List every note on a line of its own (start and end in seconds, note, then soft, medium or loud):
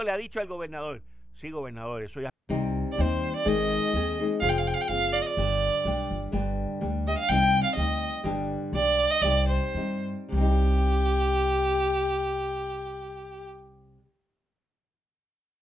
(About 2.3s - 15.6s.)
2.49 2.81 C2 medium
2.49 2.97 C3 medium
2.49 2.96 G3 medium
2.49 2.97 C4 medium
2.49 2.97 D#4 medium
2.49 2.98 G4 medium
2.92 3.03 D5 medium
2.97 3.29 D#2 medium
2.97 3.45 G3 soft
2.97 3.44 C4 soft
2.97 3.44 D#4 medium
2.97 3.45 G4 medium
3.01 3.36 C5 medium
3.36 3.50 D5 medium
3.45 3.77 G#1 medium
3.45 3.93 G#2 medium
3.45 3.93 D#3 medium
3.45 3.93 G#3 medium
3.45 3.93 C4 medium
3.45 3.93 D#4 medium
3.45 3.93 G#4 medium
3.45 4.20 D#5 medium
3.93 4.24 D#2 medium
3.93 4.19 G#3 soft
3.93 4.19 C4 soft
3.93 4.19 D#4 soft
3.93 4.18 G#4 medium
4.20 4.41 G#3 soft
4.20 4.41 C4 soft
4.20 4.42 D#4 soft
4.20 4.41 G#4 soft
4.40 4.72 F1 medium
4.40 4.88 F3 medium
4.40 4.88 C4 medium
4.40 4.89 F4 medium
4.40 4.89 G#4 medium
4.40 4.50 F5 medium
4.49 4.60 G5 medium
4.58 4.69 F5 medium
4.67 4.76 G5 medium
4.74 4.83 F5 medium
4.81 4.89 G5 medium
4.88 5.20 F#1 medium
4.88 5.37 F3 soft
4.88 5.37 C4 soft
4.88 5.37 F4 soft
4.88 5.38 G#4 soft
4.88 5.14 F5 medium
5.13 5.24 D5 medium
5.22 5.29 D#5 medium
5.27 6.11 D5 medium
5.37 5.68 G1 medium
5.37 5.85 G2 medium
5.37 5.85 D3 medium
5.37 5.85 G3 medium
5.37 5.85 B3 medium
5.37 5.86 D4 medium
5.37 5.86 G4 medium
5.85 6.08 B1 medium
5.85 6.32 G3 medium
5.85 6.31 B3 soft
5.85 6.32 D4 soft
5.85 6.33 G4 medium
6.11 6.31 G1 medium
6.32 6.65 G1 medium
6.32 6.81 G2 medium
6.32 6.81 D3 medium
6.32 6.80 G3 medium
6.32 6.80 B3 medium
6.32 6.80 D4 medium
6.32 6.82 G4 medium
6.81 7.13 D2 medium
6.81 7.07 G3 medium
6.81 7.07 B3 soft
6.81 7.06 D4 medium
6.81 7.06 G4 medium
7.07 7.30 G3 soft
7.07 7.30 B3 soft
7.07 7.30 D4 soft
7.07 7.30 G4 soft
7.07 7.17 D#5 medium
7.18 7.30 F5 medium
7.29 7.60 C2 medium
7.29 7.78 C3 medium
7.29 7.77 G3 medium
7.29 7.77 C4 medium
7.29 7.77 D#4 medium
7.29 7.78 G4 medium
7.29 7.63 G5 loud
7.64 7.75 F5 medium
7.75 8.08 D2 medium
7.75 8.24 G3 soft
7.75 8.24 C4 soft
7.75 8.25 D#4 medium
7.75 8.25 G4 medium
7.75 8.10 D#5 medium
8.24 8.56 G1 medium
8.24 8.72 G2 medium
8.24 8.72 D3 medium
8.24 8.73 G3 medium
8.24 8.73 B3 medium
8.24 8.73 D4 medium
8.24 8.75 G4 medium
8.73 9.05 B1 medium
8.73 9.22 G3 soft
8.73 9.23 B3 medium
8.73 9.23 D4 medium
8.73 9.24 G4 medium
8.73 9.12 D5 medium
9.11 9.24 D#5 medium
9.22 9.56 C2 medium
9.22 9.76 C3 medium
9.22 9.75 G3 medium
9.22 9.76 C4 medium
9.22 9.76 D#4 medium
9.22 9.77 G4 medium
9.22 9.49 D5 medium
9.49 10.01 C5 medium
9.74 10.12 G2 medium
9.74 10.33 G3 soft
9.74 10.37 C4 soft
9.74 10.40 D#4 medium
9.74 10.43 G4 soft
10.29 13.97 C2 medium
10.29 13.97 C3 medium
10.33 14.02 G3 medium
10.33 14.05 C4 medium
10.33 13.45 G4 medium
10.40 14.09 D#4 medium
10.40 14.12 G4 medium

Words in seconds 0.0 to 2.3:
le ha dicho al gobernador, sí, gobernador, eso ya